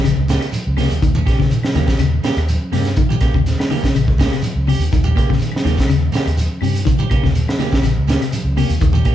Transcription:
0.04 fingered electric bass A#1, clean electric guitar C#3, closed hi-hat, claves, shekere
0.17 fingered electric bass C#2, high conga
0.28 clean electric guitar A#3 C#4 G4, snare, closed hi-hat, high conga, shekere
0.41 muted clean electric guitar stroke, closed hi-hat, claves, shekere
0.52 closed hi-hat, high conga, shekere
0.67 fingered electric bass C#2
0.77 clean electric guitar C3 A#3 C#4 G4, snare, open hi-hat, high conga, low conga, claves, shekere
0.90 fingered electric bass D#2, closed hi-hat, shekere
1.02 fingered electric bass D#2, clean electric guitar D#3, kick, closed hi-hat, high conga, shekere
1.15 clean electric guitar C#4, high conga, shekere
1.26 clean electric guitar C#4 G4, kick, snare, closed hi-hat, claves
1.39 clean electric guitar C#3, kick, snare, shekere
1.51 fingered electric bass D#3, closed hi-hat, high conga, shekere
1.63 snare, high conga, claves
1.74 fingered electric bass D#2, clean electric guitar D#3 A#3 C#4 G4, snare, closed hi-hat, high conga, low conga, shekere
1.87 clean electric guitar C#4 G4, kick, snare, closed hi-hat, shekere
1.99 fingered electric bass D#2, clean electric guitar C#3, closed hi-hat, claves, shekere
2.14 high conga
2.23 clean electric guitar A#3 C#4 G4, muted fingered electric bass stroke, snare, closed hi-hat, high conga, shekere
2.37 fingered electric bass D#2, closed hi-hat, claves, shekere
2.48 closed hi-hat, high conga, shekere
2.72 fingered electric bass G2, clean electric guitar C3 A#3 C#4 G4, snare, open hi-hat, low conga, claves, shekere
2.85 snare, closed hi-hat, shekere
2.96 clean electric guitar D#3, kick, closed hi-hat, shekere
3.09 clean electric guitar G4, muted clean electric guitar stroke, high conga, shekere
3.20 clean electric guitar A#3 C#4 G4, muted fingered electric bass stroke, kick, snare, closed hi-hat, claves
3.34 fingered electric bass D#2, clean electric guitar C#3, kick, shekere
3.45 snare, closed hi-hat, high conga, shekere
3.59 snare, high conga, claves
3.70 clean electric guitar D#3 A#3 C#4 G4, open hi-hat, low conga, shekere
3.84 kick, snare, shekere
3.95 fingered electric bass A#1, clean electric guitar C#3, closed hi-hat, claves, shekere
4.08 fingered electric bass C#2, kick
4.18 clean electric guitar A#3 C#4 G4, kick, snare, closed hi-hat, high conga, shekere
4.32 clean electric guitar C3, snare, closed hi-hat, claves, shekere
4.42 closed hi-hat, high conga, shekere
4.55 fingered electric bass C#2
4.67 clean electric guitar C3 C#4 G4, muted clean electric guitar stroke, open hi-hat, low conga, claves, shekere
4.79 fingered electric bass D#2, closed hi-hat, shekere
4.91 fingered electric bass D#2, clean electric guitar D#3, kick, closed hi-hat, high conga, shekere
5.04 clean electric guitar C#4 G4, high conga, shekere
5.15 clean electric guitar A#3 C#4 G4, kick, closed hi-hat, low conga, claves
5.28 clean electric guitar C#3, kick, shekere
5.33 snare
5.39 fingered electric bass D#3, closed hi-hat, high conga, shekere
5.52 high conga, claves
5.56 snare
5.64 fingered electric bass D#2, clean electric guitar D#3 A#3 C#4 G4, closed hi-hat, high conga, low conga, shekere
5.77 clean electric guitar C#4, kick, snare, closed hi-hat, shekere
5.88 fingered electric bass D#2, clean electric guitar C#3, closed hi-hat, claves, shekere
6.01 high conga
6.12 clean electric guitar A#3 C#4 G4, muted fingered electric bass stroke, snare, closed hi-hat, high conga, shekere
6.26 fingered electric bass D#2, muted clean electric guitar stroke, closed hi-hat, claves, shekere
6.37 closed hi-hat, high conga, shekere
6.61 fingered electric bass G2, clean electric guitar C3 C#4 G4, open hi-hat, low conga, claves, shekere
6.74 closed hi-hat, shekere
6.85 clean electric guitar D#3, kick, closed hi-hat, high conga, low conga, shekere
6.99 clean electric guitar G4, high conga, shekere
7.10 clean electric guitar A#3 C#4 G4, muted fingered electric bass stroke, kick, closed hi-hat, low conga, claves
7.23 fingered electric bass D#2, clean electric guitar C#3, kick, snare, shekere
7.35 closed hi-hat, high conga, shekere
7.47 snare, high conga, claves
7.59 clean electric guitar D#3 A#3 C#4 G4, snare, closed hi-hat, low conga, shekere
7.72 clean electric guitar C#4 G4, kick, snare, shekere
7.83 fingered electric bass A#1, clean electric guitar C#3, closed hi-hat, claves, shekere
7.97 fingered electric bass C#2, high conga
8.07 clean electric guitar A#3 C#4 G4, snare, closed hi-hat, high conga, shekere
8.21 clean electric guitar C3, closed hi-hat, claves, shekere
8.33 closed hi-hat, high conga, shekere
8.44 fingered electric bass C#2
8.56 clean electric guitar C3 A#3 C#4 G4, open hi-hat, low conga, claves, shekere
8.69 fingered electric bass D#2, closed hi-hat, shekere
8.80 fingered electric bass D#2, clean electric guitar D#3, kick, closed hi-hat, high conga, shekere
8.93 clean electric guitar C#4 G4, high conga, shekere
9.05 clean electric guitar A#3 C#4 G4, kick, closed hi-hat, low conga, claves

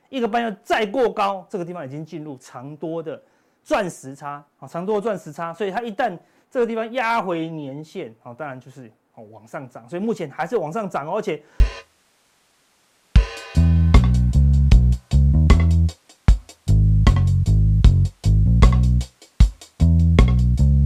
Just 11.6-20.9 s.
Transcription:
11.60 crash
13.16 kick, crash
13.37 closed hi-hat
13.55 fingered electric bass E2, closed hi-hat
13.94 fingered electric bass B1, kick, cross-stick, closed hi-hat
14.14 closed hi-hat
14.33 fingered electric bass C#2, closed hi-hat
14.53 closed hi-hat
14.71 fingered electric bass B1, kick, closed hi-hat
14.92 closed hi-hat
15.11 fingered electric bass C#2, closed hi-hat
15.34 fingered electric bass D#2
15.50 fingered electric bass E2, kick, cross-stick, closed hi-hat
15.71 closed hi-hat
15.89 closed hi-hat
16.09 closed hi-hat
16.28 kick, closed hi-hat
16.49 closed hi-hat
16.68 fingered electric bass G#1, closed hi-hat
17.07 fingered electric bass F#1, kick, cross-stick, closed hi-hat
17.27 closed hi-hat
17.46 fingered electric bass G#1, closed hi-hat
17.84 fingered electric bass F#1, kick, closed hi-hat
18.05 closed hi-hat
18.24 fingered electric bass G#1, closed hi-hat
18.46 fingered electric bass A#1
18.62 fingered electric bass B1, kick, cross-stick, closed hi-hat
18.83 closed hi-hat
19.01 closed hi-hat
19.22 closed hi-hat
19.40 kick, closed hi-hat
19.61 closed hi-hat
19.80 fingered electric bass E2, closed hi-hat
19.99 closed hi-hat
20.19 fingered electric bass B1, kick, cross-stick, closed hi-hat
20.39 closed hi-hat
20.58 fingered electric bass C#2, closed hi-hat

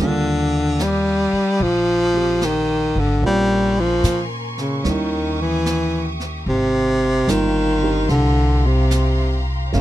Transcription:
Already playing: upright bass D#2, upright piano G3 A#3 D5, string section G4 F5 D6 D#6
0.00 baritone saxophone D3, upright piano D4 F4
0.79 baritone saxophone G3, snare, hi-hat pedal
1.33 muted upright bass stroke
1.60 upright bass A#1, baritone saxophone F3, brush sweep
2.13 upright piano C4 G4
2.42 baritone saxophone D#3, snare, hi-hat pedal
2.95 upright bass G#1, baritone saxophone D3
3.22 upright bass A#1, upright piano A#3 C4 C#4 F4, string section A#4 G#5 C6 C#6, brush sweep
3.26 baritone saxophone G3
3.80 baritone saxophone F3
4.04 upright bass A#2, snare, hi-hat pedal
4.58 baritone saxophone C#3, snare
4.82 upright bass D#2, upright piano G3 A#3 C#4 E4, string section G4 E5 D#6, brush sweep, snare
4.87 baritone saxophone D#3
5.41 baritone saxophone E3
5.66 snare, hi-hat pedal
6.20 snare
6.46 upright bass G#1, baritone saxophone C3, string section F5 A#5 C6, brush sweep
7.28 upright bass G1, baritone saxophone D#3, upright piano G3 A#3 C4 F4, snare, hi-hat pedal
7.81 upright piano C4 D4 G4
8.09 upright bass C2, baritone saxophone D3, brush sweep, snare
8.67 baritone saxophone C3
8.91 snare, hi-hat pedal
9.72 upright bass G1, baritone saxophone C#3, upright piano A3 A#3 C#4 F5, string section C#5, brush sweep, snare

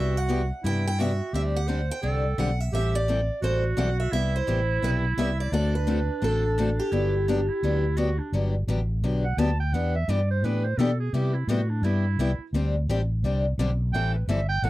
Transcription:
Already playing: fretless electric bass C2, steel-string acoustic guitar C3 G3 B3 E4 G4 E5, clarinet F#4
0.17 steel-string acoustic guitar F#5
0.29 steel-string acoustic guitar C3 G3 B3 E4 G4
0.63 fretless electric bass G2, steel-string acoustic guitar C3 G3 B3 E4 G4 G5, clarinet E4
0.87 steel-string acoustic guitar G5
0.99 steel-string acoustic guitar C3 G3 B3 E4 G4 E5, clarinet F#4
1.33 fretless electric bass D2, steel-string acoustic guitar D3 G3 C4 D4 G4 E5, clarinet G4
1.56 steel-string acoustic guitar F#5
1.68 steel-string acoustic guitar D3 G3 C4 D4 G4, clarinet C5
1.91 steel-string acoustic guitar G5
2.02 fretless electric bass C2, steel-string acoustic guitar D3 G3 C4 D4 G4, clarinet A4
2.38 fretless electric bass B1, steel-string acoustic guitar D3 G3 C4 D4 G4 F#5
2.60 steel-string acoustic guitar E5
2.72 fretless electric bass A1, steel-string acoustic guitar E3 G3 C4 E4 A4 E5, clarinet G4
2.95 steel-string acoustic guitar D5
3.08 steel-string acoustic guitar E3 G3 C4 E4 A4
3.42 fretless electric bass A1, steel-string acoustic guitar E3 G3 C4 E4 A4 C5, clarinet F#4
3.77 fretless electric bass B1, steel-string acoustic guitar E3 G3 C4 E4 A4 F#5
4.00 steel-string acoustic guitar E5
4.11 fretless electric bass C2, steel-string acoustic guitar C3 G3 B3 E4 G4 E5, clarinet E4
4.36 steel-string acoustic guitar C5
4.47 fretless electric bass A1, steel-string acoustic guitar C3 G3 B3 E4 G4
4.82 fretless electric bass B1, steel-string acoustic guitar C3 G3 B3 E4 G4 B4
5.17 fretless electric bass C2, steel-string acoustic guitar C3 G3 B3 E4 G4 E5
5.40 steel-string acoustic guitar D5
5.52 fretless electric bass D2, steel-string acoustic guitar D3 A3 C4 F#4 A4 D5, clarinet D4
5.75 steel-string acoustic guitar B4
5.87 steel-string acoustic guitar D3 A3 C4 F#4 A4
6.22 fretless electric bass A1, steel-string acoustic guitar D3 A3 C4 F#4 A4
6.58 steel-string acoustic guitar D3 A3 C4 F#4 A4
6.79 steel-string acoustic guitar G4
6.92 fretless electric bass G1, steel-string acoustic guitar D3 F#3 B3 D4 G4, clarinet E4
7.28 steel-string acoustic guitar D3 F#3 B3 D4 G4, clarinet D4
7.48 clarinet E4
7.63 fretless electric bass D2, steel-string acoustic guitar D3 F#3 B3 D4 G4
7.97 steel-string acoustic guitar D3 F#3 B3 D4 G4, clarinet F#4
8.18 clarinet D4
8.32 fretless electric bass G1, steel-string acoustic guitar D3 F#3 B3 D4 G4
8.67 fretless electric bass A1, steel-string acoustic guitar D3 F#3 B3 D4 G4
9.02 fretless electric bass B1, steel-string acoustic guitar D3 F#3 B3 D4 G4
9.24 clarinet F#5
9.37 fretless electric bass D2, steel-string acoustic guitar D3 F#3 B3 D4 G4, clarinet A5
9.60 clarinet G5
9.73 fretless electric bass E2, steel-string acoustic guitar E3 B3 D4 G4, clarinet F#5
9.95 clarinet E5
10.08 fretless electric bass G2, steel-string acoustic guitar E3 B3 D4 G4, clarinet D5
10.31 clarinet C5
10.43 fretless electric bass A2, steel-string acoustic guitar E3 B3 D4 G4, clarinet B4
10.65 clarinet C5
10.78 fretless electric bass B2, steel-string acoustic guitar E3 B3 D4 G4, clarinet A4
11.00 clarinet G#4
11.13 fretless electric bass C3, steel-string acoustic guitar C3 G3 B3 E4 G4, clarinet G4
11.34 clarinet E4
11.47 fretless electric bass A2, steel-string acoustic guitar C3 G3 B3 E4 G4, clarinet F#4
11.70 clarinet D4
11.82 fretless electric bass G2, steel-string acoustic guitar C3 G3 B3 E4 G4, clarinet E4
12.17 fretless electric bass C2, steel-string acoustic guitar C3 G3 B3 E4 G4
12.38 muted fretless electric bass stroke
12.53 fretless electric bass D2, steel-string acoustic guitar D3 G3 C4 D4 G4
12.88 fretless electric bass A1, steel-string acoustic guitar D3 G3 C4 D4 G4
13.23 fretless electric bass C2, steel-string acoustic guitar D3 G3 C4 D4 G4
13.58 fretless electric bass B1, steel-string acoustic guitar D3 G3 C4 D4 G4
13.92 fretless electric bass A1, steel-string acoustic guitar E3 G3 C4 E4 A4, clarinet G5
14.15 clarinet B4
14.27 fretless electric bass G1, steel-string acoustic guitar E3 G3 C4 E4 A4, clarinet E5
14.49 clarinet G5
14.62 fretless electric bass A1, steel-string acoustic guitar E3 G3 C4 E4 A4, clarinet F#5

